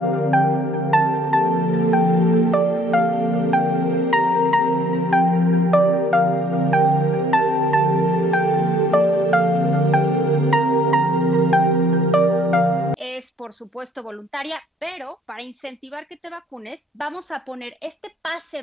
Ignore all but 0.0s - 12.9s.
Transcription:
0, 0, Header, 1, 3, 480
1, 0, Start_track
1, 0, Key_signature, -2, "major"
1, 0, Tempo, 400000
1, 1117, Time_signature, 4, 2, 24, 8
1, 15530, End_track
2, 0, Start_track
2, 0, Title_t, "Synth pluck"
2, 0, Program_c, 0, 84
2, 0, Note_on_c, 0, 77, 83
2, 354, Note_off_c, 0, 77, 0
2, 398, Note_on_c, 0, 79, 79
2, 626, Note_off_c, 0, 79, 0
2, 1118, Note_on_c, 0, 81, 109
2, 1569, Note_off_c, 0, 81, 0
2, 1596, Note_on_c, 0, 81, 86
2, 2273, Note_off_c, 0, 81, 0
2, 2318, Note_on_c, 0, 79, 69
2, 2546, Note_off_c, 0, 79, 0
2, 3042, Note_on_c, 0, 74, 88
2, 3491, Note_off_c, 0, 74, 0
2, 3521, Note_on_c, 0, 77, 95
2, 4196, Note_off_c, 0, 77, 0
2, 4238, Note_on_c, 0, 79, 83
2, 4466, Note_off_c, 0, 79, 0
2, 4953, Note_on_c, 0, 82, 116
2, 5406, Note_off_c, 0, 82, 0
2, 5436, Note_on_c, 0, 82, 87
2, 6114, Note_off_c, 0, 82, 0
2, 6151, Note_on_c, 0, 79, 89
2, 6382, Note_off_c, 0, 79, 0
2, 6880, Note_on_c, 0, 74, 107
2, 7330, Note_off_c, 0, 74, 0
2, 7354, Note_on_c, 0, 77, 89
2, 8033, Note_off_c, 0, 77, 0
2, 8076, Note_on_c, 0, 79, 85
2, 8305, Note_off_c, 0, 79, 0
2, 8797, Note_on_c, 0, 81, 111
2, 9248, Note_off_c, 0, 81, 0
2, 9279, Note_on_c, 0, 81, 83
2, 9955, Note_off_c, 0, 81, 0
2, 10000, Note_on_c, 0, 79, 71
2, 10227, Note_off_c, 0, 79, 0
2, 10721, Note_on_c, 0, 74, 91
2, 11170, Note_off_c, 0, 74, 0
2, 11196, Note_on_c, 0, 77, 95
2, 11873, Note_off_c, 0, 77, 0
2, 11922, Note_on_c, 0, 79, 82
2, 12148, Note_off_c, 0, 79, 0
2, 12632, Note_on_c, 0, 82, 108
2, 13086, Note_off_c, 0, 82, 0
2, 13117, Note_on_c, 0, 82, 88
2, 13794, Note_off_c, 0, 82, 0
2, 13834, Note_on_c, 0, 79, 93
2, 14064, Note_off_c, 0, 79, 0
2, 14563, Note_on_c, 0, 74, 107
2, 15012, Note_off_c, 0, 74, 0
2, 15037, Note_on_c, 0, 77, 85
2, 15530, Note_off_c, 0, 77, 0
2, 15530, End_track
3, 0, Start_track
3, 0, Title_t, "Ambient pad"
3, 0, Program_c, 1, 92
3, 0, Note_on_c, 1, 50, 85
3, 0, Note_on_c, 1, 60, 77
3, 0, Note_on_c, 1, 67, 77
3, 0, Note_on_c, 1, 70, 96
3, 1069, Note_off_c, 1, 70, 0
3, 1070, Note_off_c, 1, 60, 0
3, 1100, Note_off_c, 1, 50, 0
3, 1120, Note_on_c, 1, 58, 80
3, 1120, Note_on_c, 1, 69, 98
3, 1121, Note_on_c, 1, 53, 83
3, 3019, Note_off_c, 1, 69, 0
3, 3020, Note_off_c, 1, 53, 0
3, 3020, Note_off_c, 1, 58, 0
3, 3038, Note_on_c, 1, 60, 78
3, 3038, Note_on_c, 1, 70, 91
3, 3039, Note_on_c, 1, 50, 82
3, 4939, Note_off_c, 1, 50, 0
3, 4956, Note_on_c, 1, 53, 86
3, 6831, Note_off_c, 1, 67, 0
3, 6840, Note_off_c, 1, 60, 0
3, 6840, Note_off_c, 1, 70, 0
3, 6857, Note_off_c, 1, 53, 0
3, 6878, Note_on_c, 1, 50, 87
3, 6878, Note_on_c, 1, 60, 78
3, 6878, Note_on_c, 1, 70, 100
3, 6879, Note_on_c, 1, 67, 79
3, 8778, Note_off_c, 1, 60, 0
3, 8779, Note_off_c, 1, 50, 0
3, 8779, Note_off_c, 1, 70, 0
3, 8799, Note_on_c, 1, 53, 83
3, 8800, Note_on_c, 1, 58, 79
3, 8800, Note_on_c, 1, 69, 96
3, 10699, Note_off_c, 1, 53, 0
3, 10699, Note_off_c, 1, 58, 0
3, 10700, Note_off_c, 1, 69, 0
3, 10719, Note_on_c, 1, 70, 96
3, 10720, Note_on_c, 1, 50, 86
3, 10721, Note_on_c, 1, 60, 79
3, 12620, Note_off_c, 1, 50, 0
3, 12620, Note_off_c, 1, 60, 0
3, 12633, Note_on_c, 1, 60, 82
3, 12634, Note_on_c, 1, 53, 90
3, 14536, Note_off_c, 1, 53, 0
3, 14536, Note_off_c, 1, 60, 0
3, 14553, Note_on_c, 1, 50, 89
3, 14554, Note_on_c, 1, 60, 81
3, 15530, Note_off_c, 1, 50, 0
3, 15530, Note_off_c, 1, 60, 0
3, 15530, Note_off_c, 1, 67, 0
3, 15530, Note_off_c, 1, 70, 0
3, 15530, End_track
0, 0, End_of_file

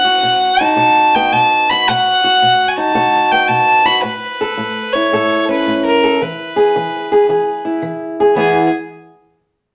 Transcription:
0, 0, Header, 1, 3, 480
1, 0, Start_track
1, 0, Key_signature, 4, "major"
1, 0, Tempo, 541516
1, 1650, Time_signature, 4, 2, 24, 8
1, 8638, End_track
2, 0, Start_track
2, 0, Title_t, "Fiddle"
2, 0, Program_c, 0, 110
2, 0, Note_on_c, 0, 78, 97
2, 547, Note_on_c, 0, 81, 99
2, 560, Note_off_c, 0, 78, 0
2, 1015, Note_on_c, 0, 79, 100
2, 1029, Note_off_c, 0, 81, 0
2, 1171, Note_on_c, 0, 81, 96
2, 1184, Note_off_c, 0, 79, 0
2, 1502, Note_on_c, 0, 83, 98
2, 1516, Note_off_c, 0, 81, 0
2, 1666, Note_on_c, 0, 78, 99
2, 1679, Note_off_c, 0, 83, 0
2, 2375, Note_on_c, 0, 80, 77
2, 2388, Note_off_c, 0, 78, 0
2, 2454, Note_on_c, 0, 81, 94
2, 2467, Note_off_c, 0, 80, 0
2, 2939, Note_on_c, 0, 79, 87
2, 2952, Note_off_c, 0, 81, 0
2, 3083, Note_on_c, 0, 81, 94
2, 3096, Note_off_c, 0, 79, 0
2, 3417, Note_on_c, 0, 83, 95
2, 3430, Note_off_c, 0, 81, 0
2, 3567, Note_off_c, 0, 83, 0
2, 3572, Note_on_c, 0, 71, 93
2, 4368, Note_on_c, 0, 73, 89
2, 4381, Note_off_c, 0, 71, 0
2, 4853, Note_off_c, 0, 73, 0
2, 4880, Note_on_c, 0, 71, 85
2, 5166, Note_off_c, 0, 71, 0
2, 5188, Note_on_c, 0, 70, 85
2, 5514, Note_on_c, 0, 71, 83
2, 5528, Note_off_c, 0, 70, 0
2, 6941, Note_off_c, 0, 71, 0
2, 7405, Note_on_c, 0, 68, 81
2, 7702, Note_off_c, 0, 68, 0
2, 8638, End_track
3, 0, Start_track
3, 0, Title_t, "Steel-string acoustic guitar"
3, 0, Program_c, 1, 25
3, 0, Note_on_c, 1, 47, 71
3, 42, Note_on_c, 1, 66, 61
3, 172, Note_off_c, 1, 47, 0
3, 203, Note_on_c, 1, 47, 67
3, 537, Note_on_c, 1, 63, 52
3, 653, Note_off_c, 1, 47, 0
3, 676, Note_on_c, 1, 47, 60
3, 679, Note_off_c, 1, 66, 0
3, 682, Note_on_c, 1, 66, 60
3, 1023, Note_on_c, 1, 59, 58
3, 1131, Note_off_c, 1, 47, 0
3, 1176, Note_on_c, 1, 47, 67
3, 1486, Note_off_c, 1, 66, 0
3, 1514, Note_on_c, 1, 66, 61
3, 1621, Note_off_c, 1, 47, 0
3, 1637, Note_off_c, 1, 63, 0
3, 1639, Note_off_c, 1, 59, 0
3, 1672, Note_on_c, 1, 47, 66
3, 1977, Note_off_c, 1, 66, 0
3, 1988, Note_on_c, 1, 66, 63
3, 2110, Note_off_c, 1, 47, 0
3, 2146, Note_on_c, 1, 47, 65
3, 2459, Note_on_c, 1, 63, 53
3, 2588, Note_off_c, 1, 47, 0
3, 2605, Note_off_c, 1, 66, 0
3, 2612, Note_on_c, 1, 47, 73
3, 2615, Note_on_c, 1, 66, 63
3, 2942, Note_on_c, 1, 59, 59
3, 3061, Note_off_c, 1, 47, 0
3, 3091, Note_on_c, 1, 47, 76
3, 3404, Note_off_c, 1, 66, 0
3, 3415, Note_on_c, 1, 66, 62
3, 3541, Note_off_c, 1, 47, 0
3, 3559, Note_off_c, 1, 63, 0
3, 3560, Note_off_c, 1, 59, 0
3, 3574, Note_on_c, 1, 45, 68
3, 3576, Note_off_c, 1, 66, 0
3, 3907, Note_on_c, 1, 69, 65
3, 4023, Note_off_c, 1, 45, 0
3, 4055, Note_on_c, 1, 45, 68
3, 4389, Note_on_c, 1, 64, 57
3, 4503, Note_off_c, 1, 45, 0
3, 4539, Note_off_c, 1, 69, 0
3, 4543, Note_on_c, 1, 45, 69
3, 4549, Note_on_c, 1, 69, 64
3, 4862, Note_on_c, 1, 61, 53
3, 4987, Note_off_c, 1, 45, 0
3, 5023, Note_on_c, 1, 45, 71
3, 5341, Note_off_c, 1, 69, 0
3, 5353, Note_on_c, 1, 69, 63
3, 5467, Note_off_c, 1, 45, 0
3, 5480, Note_off_c, 1, 61, 0
3, 5485, Note_off_c, 1, 69, 0
3, 5510, Note_on_c, 1, 52, 70
3, 5817, Note_on_c, 1, 68, 70
3, 5949, Note_off_c, 1, 52, 0
3, 5991, Note_on_c, 1, 52, 69
3, 6294, Note_off_c, 1, 68, 0
3, 6309, Note_on_c, 1, 68, 61
3, 6429, Note_off_c, 1, 52, 0
3, 6454, Note_off_c, 1, 68, 0
3, 6462, Note_on_c, 1, 52, 63
3, 6468, Note_on_c, 1, 68, 59
3, 6776, Note_off_c, 1, 64, 0
3, 6779, Note_on_c, 1, 64, 50
3, 6904, Note_off_c, 1, 52, 0
3, 6933, Note_on_c, 1, 52, 69
3, 7254, Note_off_c, 1, 68, 0
3, 7270, Note_on_c, 1, 68, 64
3, 7378, Note_off_c, 1, 52, 0
3, 7394, Note_off_c, 1, 64, 0
3, 7401, Note_off_c, 1, 68, 0
3, 7402, Note_on_c, 1, 52, 63
3, 7415, Note_on_c, 1, 59, 64
3, 7422, Note_on_c, 1, 64, 58
3, 7426, Note_on_c, 1, 68, 55
3, 7691, Note_off_c, 1, 52, 0
3, 7697, Note_off_c, 1, 59, 0
3, 7701, Note_off_c, 1, 64, 0
3, 7703, Note_off_c, 1, 68, 0
3, 8638, End_track
0, 0, End_of_file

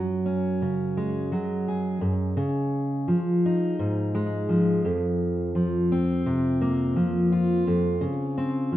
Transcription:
0, 0, Header, 1, 2, 480
1, 0, Start_track
1, 0, Tempo, 705053
1, 1624, Time_signature, 4, 2, 24, 8
1, 5969, End_track
2, 0, Start_track
2, 0, Title_t, "Steel-string acoustic guitar"
2, 0, Program_c, 0, 25
2, 0, Note_on_c, 0, 42, 69
2, 0, Note_on_c, 0, 54, 56
2, 175, Note_on_c, 0, 61, 52
2, 421, Note_on_c, 0, 49, 54
2, 662, Note_on_c, 0, 56, 55
2, 890, Note_off_c, 0, 54, 0
2, 898, Note_on_c, 0, 54, 58
2, 903, Note_off_c, 0, 49, 0
2, 1145, Note_on_c, 0, 68, 49
2, 1348, Note_off_c, 0, 42, 0
2, 1351, Note_off_c, 0, 61, 0
2, 1352, Note_off_c, 0, 54, 0
2, 1356, Note_off_c, 0, 68, 0
2, 1370, Note_on_c, 0, 42, 67
2, 1589, Note_off_c, 0, 42, 0
2, 1612, Note_on_c, 0, 49, 68
2, 2096, Note_on_c, 0, 53, 57
2, 2098, Note_off_c, 0, 49, 0
2, 2353, Note_on_c, 0, 63, 56
2, 2581, Note_on_c, 0, 44, 64
2, 2815, Note_off_c, 0, 56, 0
2, 2823, Note_on_c, 0, 56, 59
2, 3054, Note_off_c, 0, 53, 0
2, 3057, Note_on_c, 0, 53, 60
2, 3274, Note_off_c, 0, 44, 0
2, 3280, Note_off_c, 0, 63, 0
2, 3300, Note_on_c, 0, 41, 68
2, 3304, Note_off_c, 0, 56, 0
2, 3776, Note_off_c, 0, 53, 0
2, 3779, Note_on_c, 0, 53, 59
2, 4030, Note_on_c, 0, 60, 59
2, 4262, Note_on_c, 0, 48, 62
2, 4501, Note_on_c, 0, 58, 64
2, 4730, Note_off_c, 0, 53, 0
2, 4739, Note_on_c, 0, 53, 61
2, 4743, Note_off_c, 0, 48, 0
2, 4985, Note_on_c, 0, 65, 54
2, 5192, Note_off_c, 0, 53, 0
2, 5193, Note_off_c, 0, 58, 0
2, 5214, Note_off_c, 0, 41, 0
2, 5222, Note_on_c, 0, 41, 64
2, 5453, Note_on_c, 0, 49, 71
2, 5463, Note_off_c, 0, 41, 0
2, 5694, Note_off_c, 0, 60, 0
2, 5702, Note_on_c, 0, 60, 52
2, 5937, Note_off_c, 0, 49, 0
2, 5937, Note_on_c, 0, 53, 61
2, 5969, Note_off_c, 0, 53, 0
2, 5969, Note_off_c, 0, 60, 0
2, 5969, Note_off_c, 0, 65, 0
2, 5969, End_track
0, 0, End_of_file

